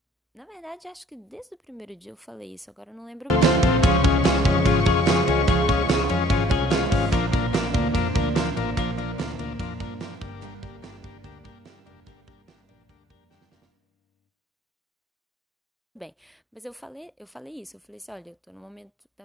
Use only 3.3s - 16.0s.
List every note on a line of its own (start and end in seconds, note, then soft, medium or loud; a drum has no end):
3.30 3.57 D2 medium
3.30 3.41 F3 medium
3.30 4.28 F3 medium
3.30 3.42 A3 medium
3.30 3.41 C4 medium
3.30 3.61 C4 medium
3.30 3.42 F4 medium
3.30 3.81 A4 medium
3.30 3.84 A4 medium
3.30 7.09 F5 medium
3.30 3.81 C6 medium
3.41 3.62 F2 loud
3.41 3.63 C3 loud
3.41 3.63 F3 loud
3.41 3.62 A3 loud
3.41 3.56 C4 loud
3.41 3.60 C4 loud
3.41 3.56 F4 medium
3.41 4.24 F4 medium
3.41 3.56 A4 loud
3.41 snare medium
3.41 ride medium
3.61 3.80 A#1 medium
3.61 3.83 F3 medium
3.61 3.84 A3 medium
3.61 3.83 C4 medium
3.61 3.77 C4 loud
3.61 3.77 F4 medium
3.61 3.77 A4 loud
3.61 kick medium
3.61 ride medium
3.82 4.01 C#2 loud
3.82 4.04 C#3 loud
3.82 4.04 F3 loud
3.82 4.04 G#3 loud
3.82 3.97 C#4 medium
3.82 4.02 C#4 loud
3.82 3.97 F4 loud
3.82 7.09 G#4 medium
3.82 3.97 G#4 loud
3.82 4.86 G#4 medium
3.82 7.09 C#6 medium
3.82 kick loud
3.82 ride medium
4.03 4.22 C#2 loud
4.03 4.24 F3 medium
4.03 4.24 G#3 medium
4.03 4.24 C#4 medium
4.03 4.18 C#4 loud
4.03 4.18 F4 medium
4.03 4.18 G#4 loud
4.03 kick medium
4.03 ride medium
4.24 4.42 C#2 medium
4.24 4.45 C#3 medium
4.24 4.45 F3 medium
4.24 4.45 G#3 medium
4.24 4.38 C#4 medium
4.24 4.43 C#4 loud
4.24 4.35 D#4 medium
4.24 4.38 F4 medium
4.24 4.38 G#4 medium
4.24 snare loud
4.24 ride medium
4.35 4.65 F4 medium
4.44 4.63 F2 medium
4.44 4.65 F3 medium
4.44 4.66 G#3 medium
4.44 4.65 C#4 medium
4.44 4.59 C#4 medium
4.44 4.59 F4 medium
4.44 4.59 G#4 medium
4.44 kick medium
4.44 ride medium
4.65 4.83 G#1 loud
4.65 4.86 C#3 medium
4.65 4.87 F3 medium
4.65 4.86 G#3 medium
4.65 4.80 C#4 loud
4.65 4.84 C#4 medium
4.65 5.07 F4 medium
4.65 4.80 F4 loud
4.65 4.80 G#4 loud
4.65 kick medium
4.65 ride medium
4.85 5.21 F2 loud
4.85 5.05 F3 medium
4.85 5.06 G#3 medium
4.85 5.06 C#4 medium
4.85 5.00 C#4 medium
4.85 5.00 F4 medium
4.85 5.00 G#4 loud
4.85 5.48 G#4 medium
4.85 kick medium
4.85 ride medium
5.06 5.27 C#3 medium
5.06 5.27 F3 medium
5.06 5.28 G#3 loud
5.06 5.21 C#4 loud
5.06 5.26 C#4 medium
5.06 5.21 F4 medium
5.06 5.89 F4 medium
5.06 5.21 G#4 loud
5.06 snare medium
5.06 ride medium
5.27 5.45 C#2 medium
5.27 5.47 F3 soft
5.27 5.48 G#3 medium
5.27 5.48 C#4 medium
5.27 5.42 C#4 medium
5.27 5.42 F4 medium
5.27 5.42 G#4 loud
5.27 ride medium
5.47 5.83 C#2 medium
5.47 5.68 C#3 loud
5.47 5.69 F3 loud
5.47 5.69 G#3 loud
5.47 5.62 C#4 loud
5.47 5.67 C#4 loud
5.47 5.62 F4 loud
5.47 5.62 G#4 loud
5.47 6.50 G#4 medium
5.47 kick loud
5.47 ride medium
5.68 5.88 F3 soft
5.68 5.89 G#3 soft
5.68 5.82 C#4 medium
5.68 5.89 C#4 soft
5.68 5.82 F4 medium
5.68 5.83 G#4 loud
5.68 kick medium
5.68 ride medium
5.89 6.07 C#2 medium
5.89 6.09 C#3 medium
5.89 6.10 F3 medium
5.89 6.09 G#3 medium
5.89 6.03 C#4 medium
5.89 6.07 C#4 medium
5.89 6.00 D#4 medium
5.89 6.03 F4 medium
5.89 6.03 G#4 medium
5.89 snare loud
5.89 ride medium
6.00 6.29 F4 medium
6.08 6.27 F2 medium
6.08 6.29 F3 soft
6.08 6.30 G#3 medium
6.08 6.30 C#4 medium
6.08 6.24 C#4 medium
6.08 6.24 F4 medium
6.08 6.24 G#4 loud
6.08 ride medium
6.29 6.48 G#1 loud
6.29 6.50 C#3 medium
6.29 6.51 F3 medium
6.29 6.50 G#3 medium
6.29 6.44 C#4 loud
6.29 6.48 C#4 medium
6.29 6.44 F4 medium
6.29 6.71 F4 medium
6.29 6.44 G#4 loud
6.29 kick medium
6.29 ride medium
6.49 6.86 C2 medium
6.49 6.70 F3 soft
6.49 6.71 G#3 medium
6.49 6.71 C#4 medium
6.49 6.64 C#4 medium
6.49 6.64 F4 medium
6.49 6.64 G#4 medium
6.49 7.13 G#4 medium
6.49 6.70 G#5 medium
6.49 kick medium
6.49 ride medium
6.70 6.91 C#3 medium
6.70 6.92 F3 medium
6.70 6.91 G#3 medium
6.70 6.85 C#4 loud
6.70 6.90 C#4 medium
6.70 6.85 F4 loud
6.70 7.54 F4 medium
6.70 6.85 G#4 loud
6.70 7.09 F5 medium
6.70 snare medium
6.70 ride medium
6.91 7.10 G#1 medium
6.91 7.11 F3 soft
6.91 7.13 G#3 medium
6.91 7.05 C#4 medium
6.91 7.12 C#4 medium
6.91 7.05 F4 medium
6.91 7.05 G#4 loud
6.91 kick medium
6.91 open hi-hat medium
6.91 ride medium
7.12 7.30 A#1 loud
7.12 7.33 A#2 medium
7.12 7.33 F3 medium
7.12 7.34 A#3 loud
7.12 7.26 D4 loud
7.12 7.32 D4 loud
7.12 7.26 F4 medium
7.12 7.26 A#4 loud
7.12 8.16 A#4 medium
7.12 kick loud
7.12 hi-hat pedal medium
7.12 ride medium
7.32 7.51 A#1 medium
7.32 7.53 A#3 soft
7.32 7.46 D4 medium
7.32 7.53 D4 soft
7.32 7.46 F4 medium
7.32 7.47 A#4 loud
7.32 kick loud
7.32 ride medium
7.36 7.53 F3 soft
7.53 7.71 A#1 medium
7.53 7.74 A#2 medium
7.53 7.74 F3 medium
7.53 7.74 A#3 medium
7.53 7.67 D4 medium
7.53 7.72 D4 medium
7.53 7.67 F4 medium
7.53 7.67 A#4 medium
7.53 snare loud
7.53 ride medium
7.73 7.92 D2 medium
7.73 7.95 F3 soft
7.73 7.95 A#3 medium
7.73 7.94 D4 medium
7.73 7.88 D4 medium
7.73 7.88 F4 medium
7.73 7.88 A#4 medium
7.73 kick loud
7.73 ride medium
7.94 8.12 F2 medium
7.94 8.15 A#2 medium
7.94 8.16 F3 medium
7.94 8.16 A#3 medium
7.94 8.08 D4 loud
7.94 8.08 F4 loud
7.94 8.08 A#4 loud
7.94 kick medium
7.94 ride medium
7.98 8.14 D4 medium
8.15 8.51 D2 medium
8.15 8.35 F3 soft
8.15 8.36 A#3 medium
8.15 8.29 D4 medium
8.15 8.36 D4 medium
8.15 8.29 F4 medium
8.15 8.29 A#4 medium
8.15 8.78 A#4 medium
8.15 kick loud
8.15 ride medium
8.35 8.57 A#2 medium
8.35 8.57 F3 medium
8.35 8.57 A#3 loud
8.35 8.49 D4 medium
8.35 8.55 D4 medium
8.35 8.49 F4 medium
8.35 8.49 A#4 loud
8.35 snare medium
8.35 ride medium
8.56 8.74 A1 loud
8.56 8.77 F3 soft
8.56 8.78 A#3 medium
8.56 8.70 D4 medium
8.56 8.77 D4 medium
8.56 8.70 F4 medium
8.56 8.71 A#4 loud
8.56 ride medium
8.77 9.12 A#1 medium
8.77 8.98 A#2 loud
8.77 8.98 F3 loud
8.77 8.98 A#3 loud
8.77 8.91 D4 loud
8.77 8.96 D4 medium
8.77 8.91 F4 medium
8.77 8.91 A#4 loud
8.77 9.80 A#4 medium
8.77 kick medium
8.77 ride medium
8.97 9.18 F3 soft
8.97 9.18 A#3 soft
8.97 9.18 D4 medium
8.97 9.12 D4 medium
8.97 9.12 F4 medium
8.97 9.12 A#4 loud
8.97 ride soft
9.18 9.36 D2 medium
9.18 9.39 A#2 medium
9.18 9.39 F3 medium
9.18 9.40 A#3 medium
9.18 9.32 D4 medium
9.18 9.38 D4 medium
9.18 9.32 F4 medium
9.18 9.32 A#4 medium
9.18 snare loud
9.18 ride medium
9.39 9.56 D2 medium
9.39 9.60 F3 medium
9.39 9.61 A#3 medium
9.39 9.53 D4 medium
9.39 9.60 D4 medium
9.39 9.53 F4 medium
9.39 9.53 A#4 loud
9.39 ride medium
9.59 9.77 F2 medium
9.59 9.80 A#2 medium
9.59 9.81 F3 medium
9.59 9.81 A#3 medium
9.59 9.73 D4 loud
9.59 9.79 D4 medium
9.59 9.74 F4 loud
9.59 9.74 A#4 loud
9.59 kick medium
9.59 ride medium
9.80 10.15 G2 medium
9.80 10.01 F3 soft
9.80 10.02 A#3 medium
9.80 9.94 D4 medium
9.80 10.01 D4 medium
9.80 9.94 F4 medium
9.80 9.94 A#4 medium
9.80 10.43 A#4 medium
9.80 kick medium
9.80 ride medium
10.00 10.21 A#2 medium
10.00 10.22 F3 loud
10.00 10.21 A#3 medium
10.00 10.14 D4 medium
10.00 10.20 D4 medium
10.00 10.15 F4 medium
10.00 10.15 A#4 loud
10.00 snare loud
10.00 ride medium
10.21 10.57 G1 medium
10.21 10.42 G2 medium
10.21 10.41 G3 medium
10.21 10.42 A#3 medium
10.21 10.54 D4 loud
10.21 10.42 D4 medium
10.21 10.54 G4 medium
10.21 10.54 A#4 loud
10.21 kick loud
10.21 ride medium
10.41 10.62 G2 medium
10.41 10.63 D3 loud
10.41 10.63 G3 loud
10.41 10.63 A#3 loud
10.41 10.61 D4 loud
10.41 11.45 A#4 medium
10.41 ride medium
10.62 10.80 G1 loud
10.62 10.82 G3 soft
10.62 10.83 A#3 soft
10.62 10.83 D4 medium
10.62 10.76 D4 loud
10.62 10.76 G4 medium
10.62 10.77 A#4 loud
10.62 kick medium
10.62 ride medium
10.82 11.01 G1 medium
10.82 11.03 G2 medium
10.82 11.04 D3 medium
10.82 11.04 G3 medium
10.82 11.03 A#3 medium
10.82 10.97 D4 medium
10.82 11.02 D4 medium
10.82 10.97 G4 medium
10.82 10.97 A#4 medium
10.82 snare loud
10.82 ride medium
11.03 11.22 G1 medium
11.03 11.23 G3 medium
11.03 11.25 A#3 medium
11.03 11.24 D4 medium
11.03 11.18 D4 medium
11.03 11.18 G4 medium
11.03 11.18 A#4 loud
11.03 kick loud
11.03 ride medium
11.23 11.42 D2 loud
11.23 11.45 D3 medium
11.23 11.45 G3 medium
11.23 11.45 A#3 medium
11.23 11.38 D4 loud
11.23 11.44 D4 medium
11.23 11.38 G4 loud
11.23 11.38 A#4 loud
11.23 kick medium
11.23 ride medium
11.44 11.80 G2 medium
11.44 11.66 A#3 medium
11.44 11.58 D4 medium
11.44 11.66 D4 medium
11.44 11.58 G4 medium
11.44 11.59 A#4 loud
11.44 12.07 A#4 medium
11.44 kick medium
11.44 ride soft
11.48 11.66 G3 medium
11.65 11.86 G2 medium
11.65 11.87 D3 medium
11.65 11.87 G3 medium
11.65 11.86 A#3 medium
11.65 11.79 D4 loud
11.65 11.84 D4 loud
11.65 11.80 G4 medium
11.65 11.80 A#4 loud
11.65 snare loud
11.65 ride medium
11.86 12.04 F1 medium
11.86 12.06 G3 medium
11.86 12.07 A#3 medium
11.86 12.07 D4 medium
11.86 12.00 D4 medium
11.86 12.00 G4 medium
11.86 12.00 A#4 medium
11.86 ride medium
12.06 12.42 G1 loud
12.06 12.27 G2 medium
12.06 12.28 D3 medium
12.06 12.28 G3 loud
12.06 12.27 A#3 loud
12.06 12.21 D4 loud
12.06 12.26 D4 loud
12.06 12.21 G4 medium
12.06 12.21 A#4 loud
12.06 13.10 A#4 medium
12.06 kick loud
12.06 ride medium
12.27 12.48 G3 soft
12.27 12.49 A#3 soft
12.27 12.48 D4 medium
12.27 12.41 D4 medium
12.27 12.41 G4 medium
12.27 12.41 A#4 loud
12.27 kick loud
12.27 ride soft
12.48 12.66 G1 medium
12.48 12.69 G2 medium
12.48 12.69 D3 medium
12.48 12.70 G3 medium
12.48 12.69 A#3 medium
12.48 12.62 D4 medium
12.48 12.67 D4 medium
12.48 12.62 G4 medium
12.48 12.62 A#4 medium
12.48 snare loud
12.48 ride medium
12.68 12.87 A#1 medium
12.68 12.89 G3 soft
12.68 12.90 A#3 medium
12.68 12.89 D4 medium
12.68 12.83 D4 medium
12.68 12.83 G4 medium
12.68 12.83 A#4 loud
12.68 ride medium
12.89 13.07 D2 loud
12.89 13.10 D3 medium
12.89 13.11 G3 medium
12.89 13.11 A#3 medium
12.89 13.03 D4 loud
12.89 13.09 D4 medium
12.89 13.03 G4 medium
12.89 13.03 A#4 loud
12.89 kick medium
12.89 ride medium
13.10 13.46 F2 medium
13.10 13.31 G3 soft
13.10 13.31 A#3 medium
13.10 13.24 D4 medium
13.10 13.31 D4 medium
13.10 13.24 G4 medium
13.10 13.24 A#4 medium
13.10 14.27 A#4 medium
13.10 13.29 A#5 medium
13.10 kick medium
13.10 ride medium
13.30 13.51 G2 medium
13.30 13.52 D3 medium
13.30 13.52 G3 medium
13.30 13.52 A#3 medium
13.30 13.44 D4 medium
13.30 13.51 D4 medium
13.30 13.44 G4 medium
13.30 13.45 A#4 medium
13.30 13.50 G5 medium
13.30 snare medium
13.41 snare medium
13.51 13.69 F1 medium
13.51 13.73 A#3 medium
13.51 13.65 D4 medium
13.51 13.72 D4 medium
13.51 13.65 G4 medium
13.51 13.65 A#4 medium
13.51 13.70 F5 medium
13.51 snare medium
13.55 13.74 G3 medium
13.62 snare medium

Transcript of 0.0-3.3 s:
na verdade acho que desde o primeiro dia eu falei isso, agora eu não lembro